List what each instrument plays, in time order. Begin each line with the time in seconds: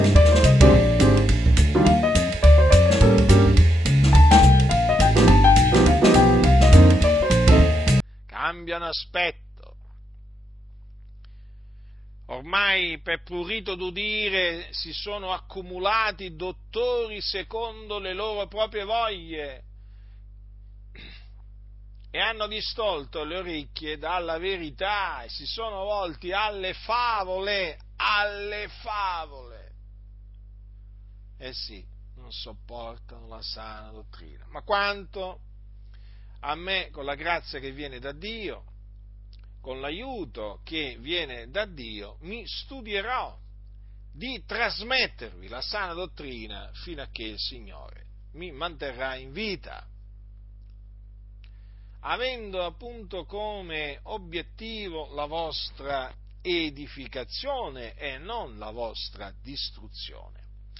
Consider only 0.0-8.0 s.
Already playing: upright bass G2
0.04 snare, ride
0.14 upright bass D#2, grand piano D5, kick, ride
0.25 snare
0.32 grand piano C5, snare
0.43 upright bass C2, grand piano D#5, kick, hi-hat pedal, ride
0.61 grand piano D3 G#3 C4 G4 D5, kick, ride
0.72 upright bass A#1
0.99 upright bass G#1, grand piano D3 G#3 C4 G4, kick, hi-hat pedal, ride
1.17 ride
1.29 upright bass A#1, kick, ride
1.46 kick
1.57 upright bass D2, kick, hi-hat pedal, ride
1.75 grand piano D#3 G3 D4 F4
1.85 upright bass D#2, grand piano F5, kick, ride
2.03 grand piano D#5
2.15 upright bass F2, kick, hi-hat pedal, ride
2.32 muted upright bass stroke, ride
2.43 upright bass D2, grand piano D5, kick, ride
2.58 grand piano C5
2.70 upright bass F2, grand piano D5, kick, hi-hat pedal, ride
2.86 grand piano C#5
2.90 snare
3.00 upright bass A2, grand piano G3 A#3 C#4 A4, kick, ride
3.18 kick, ride
3.28 upright bass G2, grand piano G3 A#3 C#4 G4, kick, hi-hat pedal, ride
3.46 kick
3.57 upright bass E2, kick, ride
3.85 upright bass C#2, kick, hi-hat pedal, ride
4.03 snare
4.13 upright bass D2, grand piano A5, kick, ride
4.31 grand piano G5, snare, ride
4.41 upright bass C2, hi-hat pedal
4.60 ride
4.69 upright bass A#1, grand piano F5, kick, ride
4.89 grand piano D#5
4.99 upright bass A1, grand piano G5, kick, hi-hat pedal, ride
5.15 grand piano F3 B3 D#4 G4, snare, ride
5.27 upright bass G1, grand piano A5, kick, ride
5.44 grand piano G5
5.56 upright bass B1, kick, hi-hat pedal, ride
5.72 grand piano F3 B3 D#4 G4, snare, ride
5.85 upright bass D2, grand piano F5, kick, ride
6.01 grand piano F3 B3 D#4 G4 D#5, muted upright bass stroke, snare
6.14 upright bass B1, grand piano G5, kick, hi-hat pedal, ride
6.43 upright bass C2, grand piano F5, kick, ride
6.60 grand piano D#5, snare
6.72 upright bass F2, grand piano D3 A#3 C4 D#4, kick, hi-hat pedal, ride
6.90 ride
7.01 upright bass D#2, grand piano D5, kick, ride
7.20 grand piano C5, muted upright bass stroke
7.30 upright bass A#1, kick, hi-hat pedal, ride
7.47 grand piano D#3 A3 C4 A4, kick, ride
7.52 grand piano D#5
7.58 upright bass D#2
7.87 upright bass C2, kick, hi-hat pedal, ride